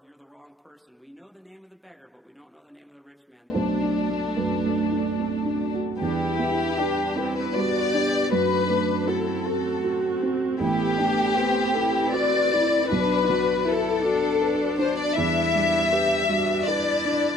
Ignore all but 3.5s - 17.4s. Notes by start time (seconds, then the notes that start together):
3.54 B1 A3 D4 F#4 A4 C5
3.82 D4
4.09 A3
4.37 F#2 B4
4.65 A3
4.92 D4
5.19 C4
5.45 D4
5.74 F#4
5.99 E2 G3 D4 E4 G4 B4
6.39 B3 E4
6.77 D4 G4
7.15 C4 E4 B4
7.37 B4
7.53 G3 B3 F#4 D5
7.93 D4 G4
8.31 F#2 A3 C4 D4 F#4 B4
8.69 A3 D4
9.07 C4 E4 F#4 A4
9.46 F#4 A4
9.84 C4 F#4
10.23 C4
10.59 A1 B3 E4 G4 B4
10.97 A3 D4
11.35 B3 C4 B4
11.74 C4 E4 A4
12.14 F#4 B4 D5
12.53 E4
12.90 B1 B3 D4 F#4 B4 D5
13.27 F#3 F#4
13.65 E4 A4 B4
14.03 D4 F#4
14.41 D4 B4
14.78 D4 C5
14.98 D5
15.16 E2 G3 D4 E4 E5
15.53 G3 D4
15.91 D4 G4 B4
16.29 G3 D4 F#4
16.68 D4 E4 B4 D5
17.05 D4